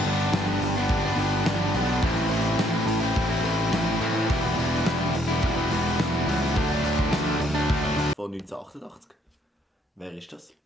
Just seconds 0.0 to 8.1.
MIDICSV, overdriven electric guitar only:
0, 0, Header, 1, 3, 480
1, 0, Start_track
1, 0, Tempo, 567108
1, 1711, Time_signature, 4, 2, 24, 8
1, 6883, End_track
2, 0, Start_track
2, 0, Title_t, "Overdriven electric guitar"
2, 0, Program_c, 0, 29
2, 0, Note_on_c, 0, 43, 90
2, 31, Note_on_c, 0, 50, 75
2, 42, Note_on_c, 0, 55, 76
2, 48, Note_on_c, 0, 59, 86
2, 59, Note_on_c, 0, 62, 89
2, 149, Note_off_c, 0, 43, 0
2, 274, Note_off_c, 0, 50, 0
2, 279, Note_on_c, 0, 43, 102
2, 281, Note_off_c, 0, 55, 0
2, 283, Note_off_c, 0, 59, 0
2, 284, Note_on_c, 0, 50, 106
2, 291, Note_on_c, 0, 55, 100
2, 294, Note_off_c, 0, 62, 0
2, 294, Note_on_c, 0, 59, 105
2, 305, Note_on_c, 0, 62, 101
2, 380, Note_off_c, 0, 62, 0
2, 391, Note_on_c, 0, 62, 74
2, 396, Note_off_c, 0, 59, 0
2, 405, Note_off_c, 0, 55, 0
2, 406, Note_on_c, 0, 59, 67
2, 415, Note_on_c, 0, 55, 60
2, 519, Note_off_c, 0, 55, 0
2, 519, Note_off_c, 0, 59, 0
2, 520, Note_off_c, 0, 50, 0
2, 524, Note_off_c, 0, 62, 0
2, 635, Note_off_c, 0, 43, 0
2, 642, Note_on_c, 0, 62, 71
2, 655, Note_on_c, 0, 59, 72
2, 666, Note_on_c, 0, 55, 61
2, 870, Note_off_c, 0, 62, 0
2, 878, Note_off_c, 0, 59, 0
2, 880, Note_on_c, 0, 62, 74
2, 888, Note_on_c, 0, 59, 73
2, 890, Note_off_c, 0, 55, 0
2, 901, Note_on_c, 0, 55, 59
2, 992, Note_on_c, 0, 50, 77
2, 993, Note_off_c, 0, 55, 0
2, 995, Note_off_c, 0, 59, 0
2, 1003, Note_on_c, 0, 55, 84
2, 1005, Note_on_c, 0, 59, 85
2, 1009, Note_off_c, 0, 62, 0
2, 1019, Note_on_c, 0, 62, 85
2, 1230, Note_off_c, 0, 50, 0
2, 1231, Note_on_c, 0, 43, 103
2, 1234, Note_off_c, 0, 55, 0
2, 1240, Note_on_c, 0, 50, 88
2, 1244, Note_on_c, 0, 55, 104
2, 1245, Note_off_c, 0, 59, 0
2, 1246, Note_off_c, 0, 62, 0
2, 1256, Note_on_c, 0, 59, 101
2, 1256, Note_on_c, 0, 62, 97
2, 1469, Note_off_c, 0, 50, 0
2, 1476, Note_off_c, 0, 55, 0
2, 1479, Note_on_c, 0, 50, 84
2, 1483, Note_off_c, 0, 59, 0
2, 1486, Note_on_c, 0, 55, 79
2, 1491, Note_off_c, 0, 62, 0
2, 1493, Note_on_c, 0, 59, 91
2, 1501, Note_on_c, 0, 62, 92
2, 1579, Note_off_c, 0, 62, 0
2, 1590, Note_on_c, 0, 62, 77
2, 1591, Note_off_c, 0, 59, 0
2, 1602, Note_on_c, 0, 59, 69
2, 1605, Note_off_c, 0, 55, 0
2, 1615, Note_on_c, 0, 55, 65
2, 1696, Note_off_c, 0, 62, 0
2, 1697, Note_off_c, 0, 43, 0
2, 1701, Note_off_c, 0, 50, 0
2, 1702, Note_off_c, 0, 59, 0
2, 1709, Note_off_c, 0, 55, 0
2, 1713, Note_on_c, 0, 45, 88
2, 1721, Note_on_c, 0, 52, 95
2, 1723, Note_on_c, 0, 57, 99
2, 1731, Note_on_c, 0, 60, 97
2, 1733, Note_on_c, 0, 64, 106
2, 1828, Note_off_c, 0, 64, 0
2, 1831, Note_on_c, 0, 64, 70
2, 1832, Note_off_c, 0, 60, 0
2, 1842, Note_on_c, 0, 60, 71
2, 1843, Note_off_c, 0, 57, 0
2, 1853, Note_on_c, 0, 57, 63
2, 1942, Note_off_c, 0, 52, 0
2, 1943, Note_off_c, 0, 57, 0
2, 1945, Note_on_c, 0, 52, 87
2, 1950, Note_off_c, 0, 60, 0
2, 1953, Note_on_c, 0, 57, 84
2, 1961, Note_on_c, 0, 60, 83
2, 1964, Note_off_c, 0, 64, 0
2, 1967, Note_on_c, 0, 64, 91
2, 2072, Note_off_c, 0, 45, 0
2, 2187, Note_on_c, 0, 45, 107
2, 2189, Note_off_c, 0, 52, 0
2, 2192, Note_on_c, 0, 52, 106
2, 2193, Note_off_c, 0, 57, 0
2, 2197, Note_off_c, 0, 60, 0
2, 2204, Note_on_c, 0, 57, 107
2, 2207, Note_on_c, 0, 60, 104
2, 2209, Note_off_c, 0, 64, 0
2, 2212, Note_on_c, 0, 64, 120
2, 2299, Note_off_c, 0, 64, 0
2, 2302, Note_on_c, 0, 64, 77
2, 2304, Note_off_c, 0, 60, 0
2, 2314, Note_on_c, 0, 60, 65
2, 2317, Note_off_c, 0, 57, 0
2, 2327, Note_on_c, 0, 57, 66
2, 2413, Note_off_c, 0, 57, 0
2, 2415, Note_off_c, 0, 60, 0
2, 2418, Note_off_c, 0, 52, 0
2, 2425, Note_off_c, 0, 64, 0
2, 2539, Note_on_c, 0, 64, 81
2, 2549, Note_off_c, 0, 45, 0
2, 2555, Note_on_c, 0, 60, 74
2, 2565, Note_on_c, 0, 57, 65
2, 2765, Note_off_c, 0, 64, 0
2, 2775, Note_on_c, 0, 64, 80
2, 2780, Note_off_c, 0, 60, 0
2, 2790, Note_on_c, 0, 60, 72
2, 2793, Note_off_c, 0, 57, 0
2, 2803, Note_on_c, 0, 57, 60
2, 2905, Note_off_c, 0, 57, 0
2, 2906, Note_on_c, 0, 52, 84
2, 2912, Note_off_c, 0, 60, 0
2, 2915, Note_off_c, 0, 64, 0
2, 2915, Note_on_c, 0, 57, 85
2, 2922, Note_on_c, 0, 60, 90
2, 2925, Note_on_c, 0, 64, 99
2, 3142, Note_off_c, 0, 52, 0
2, 3142, Note_on_c, 0, 45, 91
2, 3143, Note_off_c, 0, 57, 0
2, 3152, Note_on_c, 0, 52, 99
2, 3153, Note_on_c, 0, 57, 103
2, 3155, Note_off_c, 0, 60, 0
2, 3161, Note_off_c, 0, 64, 0
2, 3165, Note_on_c, 0, 60, 95
2, 3171, Note_on_c, 0, 64, 111
2, 3362, Note_off_c, 0, 52, 0
2, 3373, Note_off_c, 0, 57, 0
2, 3373, Note_on_c, 0, 52, 86
2, 3383, Note_on_c, 0, 57, 91
2, 3385, Note_off_c, 0, 60, 0
2, 3394, Note_off_c, 0, 64, 0
2, 3395, Note_on_c, 0, 60, 92
2, 3404, Note_on_c, 0, 64, 91
2, 3496, Note_off_c, 0, 64, 0
2, 3506, Note_on_c, 0, 64, 81
2, 3512, Note_off_c, 0, 60, 0
2, 3522, Note_on_c, 0, 60, 71
2, 3524, Note_off_c, 0, 57, 0
2, 3534, Note_on_c, 0, 57, 66
2, 3607, Note_off_c, 0, 52, 0
2, 3612, Note_off_c, 0, 45, 0
2, 3614, Note_off_c, 0, 64, 0
2, 3619, Note_on_c, 0, 52, 95
2, 3622, Note_off_c, 0, 60, 0
2, 3627, Note_off_c, 0, 57, 0
2, 3630, Note_on_c, 0, 55, 101
2, 3639, Note_on_c, 0, 59, 101
2, 3648, Note_on_c, 0, 64, 104
2, 3729, Note_off_c, 0, 64, 0
2, 3739, Note_on_c, 0, 64, 75
2, 3744, Note_off_c, 0, 59, 0
2, 3754, Note_on_c, 0, 59, 71
2, 3756, Note_off_c, 0, 55, 0
2, 3766, Note_on_c, 0, 55, 68
2, 3850, Note_off_c, 0, 52, 0
2, 3860, Note_on_c, 0, 52, 83
2, 3863, Note_off_c, 0, 55, 0
2, 3872, Note_off_c, 0, 59, 0
2, 3873, Note_on_c, 0, 55, 90
2, 3880, Note_off_c, 0, 64, 0
2, 3882, Note_on_c, 0, 59, 87
2, 3891, Note_on_c, 0, 64, 99
2, 4089, Note_off_c, 0, 52, 0
2, 4099, Note_on_c, 0, 52, 90
2, 4103, Note_off_c, 0, 55, 0
2, 4112, Note_off_c, 0, 59, 0
2, 4113, Note_on_c, 0, 55, 109
2, 4115, Note_off_c, 0, 64, 0
2, 4122, Note_on_c, 0, 59, 104
2, 4125, Note_on_c, 0, 64, 122
2, 4216, Note_off_c, 0, 64, 0
2, 4226, Note_on_c, 0, 64, 72
2, 4228, Note_off_c, 0, 59, 0
2, 4239, Note_on_c, 0, 59, 64
2, 4240, Note_off_c, 0, 55, 0
2, 4250, Note_on_c, 0, 55, 67
2, 4346, Note_off_c, 0, 52, 0
2, 4349, Note_off_c, 0, 59, 0
2, 4350, Note_off_c, 0, 55, 0
2, 4356, Note_off_c, 0, 64, 0
2, 4465, Note_on_c, 0, 64, 80
2, 4482, Note_on_c, 0, 59, 67
2, 4493, Note_on_c, 0, 55, 65
2, 4693, Note_off_c, 0, 64, 0
2, 4703, Note_off_c, 0, 59, 0
2, 4703, Note_on_c, 0, 64, 79
2, 4713, Note_on_c, 0, 59, 75
2, 4718, Note_off_c, 0, 55, 0
2, 4728, Note_on_c, 0, 55, 67
2, 4822, Note_on_c, 0, 52, 83
2, 4828, Note_off_c, 0, 55, 0
2, 4836, Note_off_c, 0, 59, 0
2, 4837, Note_off_c, 0, 64, 0
2, 4838, Note_on_c, 0, 55, 80
2, 4846, Note_on_c, 0, 59, 95
2, 4847, Note_on_c, 0, 64, 86
2, 5061, Note_off_c, 0, 52, 0
2, 5066, Note_off_c, 0, 55, 0
2, 5071, Note_on_c, 0, 52, 91
2, 5073, Note_off_c, 0, 59, 0
2, 5077, Note_on_c, 0, 55, 97
2, 5083, Note_on_c, 0, 59, 94
2, 5084, Note_off_c, 0, 64, 0
2, 5094, Note_on_c, 0, 64, 105
2, 5292, Note_off_c, 0, 52, 0
2, 5302, Note_off_c, 0, 55, 0
2, 5302, Note_on_c, 0, 52, 84
2, 5310, Note_off_c, 0, 59, 0
2, 5312, Note_on_c, 0, 55, 83
2, 5320, Note_off_c, 0, 64, 0
2, 5320, Note_on_c, 0, 59, 92
2, 5330, Note_on_c, 0, 64, 91
2, 5410, Note_off_c, 0, 64, 0
2, 5420, Note_on_c, 0, 64, 79
2, 5421, Note_off_c, 0, 59, 0
2, 5432, Note_off_c, 0, 55, 0
2, 5432, Note_on_c, 0, 59, 68
2, 5442, Note_on_c, 0, 55, 66
2, 5531, Note_off_c, 0, 64, 0
2, 5532, Note_off_c, 0, 52, 0
2, 5537, Note_off_c, 0, 59, 0
2, 5538, Note_on_c, 0, 50, 85
2, 5542, Note_off_c, 0, 55, 0
2, 5555, Note_on_c, 0, 54, 91
2, 5560, Note_on_c, 0, 57, 95
2, 5566, Note_on_c, 0, 62, 98
2, 5667, Note_off_c, 0, 62, 0
2, 5670, Note_on_c, 0, 62, 75
2, 5677, Note_off_c, 0, 57, 0
2, 5686, Note_off_c, 0, 54, 0
2, 5687, Note_on_c, 0, 57, 65
2, 5696, Note_on_c, 0, 54, 59
2, 5768, Note_off_c, 0, 50, 0
2, 5778, Note_off_c, 0, 54, 0
2, 5778, Note_on_c, 0, 50, 86
2, 5788, Note_on_c, 0, 54, 82
2, 5790, Note_off_c, 0, 57, 0
2, 5800, Note_on_c, 0, 57, 92
2, 5802, Note_off_c, 0, 62, 0
2, 5806, Note_on_c, 0, 62, 94
2, 6006, Note_off_c, 0, 50, 0
2, 6016, Note_on_c, 0, 50, 102
2, 6018, Note_off_c, 0, 54, 0
2, 6025, Note_off_c, 0, 57, 0
2, 6028, Note_on_c, 0, 54, 105
2, 6035, Note_on_c, 0, 57, 97
2, 6037, Note_off_c, 0, 62, 0
2, 6040, Note_on_c, 0, 62, 114
2, 6141, Note_off_c, 0, 62, 0
2, 6145, Note_off_c, 0, 57, 0
2, 6145, Note_on_c, 0, 62, 66
2, 6155, Note_on_c, 0, 57, 68
2, 6162, Note_off_c, 0, 54, 0
2, 6172, Note_on_c, 0, 54, 57
2, 6260, Note_off_c, 0, 50, 0
2, 6262, Note_off_c, 0, 57, 0
2, 6263, Note_off_c, 0, 54, 0
2, 6272, Note_off_c, 0, 62, 0
2, 6385, Note_on_c, 0, 62, 81
2, 6394, Note_on_c, 0, 57, 67
2, 6406, Note_on_c, 0, 54, 59
2, 6614, Note_off_c, 0, 62, 0
2, 6621, Note_off_c, 0, 57, 0
2, 6624, Note_on_c, 0, 62, 75
2, 6631, Note_on_c, 0, 57, 63
2, 6634, Note_off_c, 0, 54, 0
2, 6644, Note_on_c, 0, 54, 57
2, 6742, Note_on_c, 0, 50, 82
2, 6743, Note_off_c, 0, 54, 0
2, 6753, Note_off_c, 0, 57, 0
2, 6753, Note_on_c, 0, 54, 82
2, 6758, Note_off_c, 0, 62, 0
2, 6763, Note_on_c, 0, 57, 86
2, 6768, Note_on_c, 0, 62, 88
2, 6883, Note_off_c, 0, 50, 0
2, 6883, Note_off_c, 0, 54, 0
2, 6883, Note_off_c, 0, 57, 0
2, 6883, Note_off_c, 0, 62, 0
2, 6883, End_track
3, 0, Start_track
3, 0, Title_t, "Muted overdriven electric guitar strokes"
3, 530, Note_on_c, 9, 29, 50
3, 614, Note_off_c, 9, 29, 0
3, 2421, Note_on_c, 9, 29, 47
3, 2506, Note_off_c, 9, 29, 0
3, 4356, Note_on_c, 9, 29, 48
3, 4441, Note_off_c, 9, 29, 0
3, 6270, Note_on_c, 9, 29, 43
3, 6355, Note_off_c, 9, 29, 0
3, 6883, End_track
0, 0, End_of_file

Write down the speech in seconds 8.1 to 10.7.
von 1988. Wer ist das?